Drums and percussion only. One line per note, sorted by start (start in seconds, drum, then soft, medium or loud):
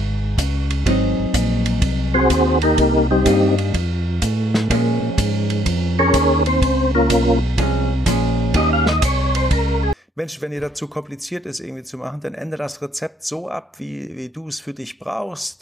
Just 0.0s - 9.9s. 0.38 kick soft
0.38 hi-hat pedal medium
0.38 ride medium
0.70 ride soft
0.86 kick soft
0.86 ride medium
1.34 kick soft
1.34 hi-hat pedal medium
1.34 ride medium
1.66 ride soft
1.82 kick soft
1.82 ride medium
2.30 kick soft
2.30 hi-hat pedal medium
2.30 ride medium
2.62 ride soft
2.78 kick soft
2.78 ride medium
3.26 kick soft
3.26 hi-hat pedal soft
3.26 ride medium
3.58 ride soft
3.74 kick soft
3.74 ride medium
4.22 kick soft
4.22 hi-hat pedal medium
4.22 ride medium
4.54 snare soft
4.70 kick soft
4.70 ride medium
5.18 kick soft
5.18 hi-hat pedal medium
5.18 ride medium
5.50 ride soft
5.66 kick soft
5.66 ride medium
6.14 kick soft
6.14 hi-hat pedal medium
6.14 ride medium
6.46 ride soft
6.62 kick soft
6.62 ride medium
7.10 kick soft
7.10 hi-hat pedal medium
7.10 ride medium
7.58 kick soft
7.58 ride medium
8.06 kick soft
8.06 hi-hat pedal medium
8.06 ride medium
8.54 kick soft
8.54 ride medium
8.86 snare soft
9.02 kick soft
9.02 hi-hat pedal medium
9.02 ride medium
9.35 ride soft
9.51 kick soft
9.51 ride medium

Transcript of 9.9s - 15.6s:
Mensch, wenn dir dazu kompliziert ist, irgendwie zu machen, dann ändere das Rezept so ab, wie, wie du es für dich brauchst.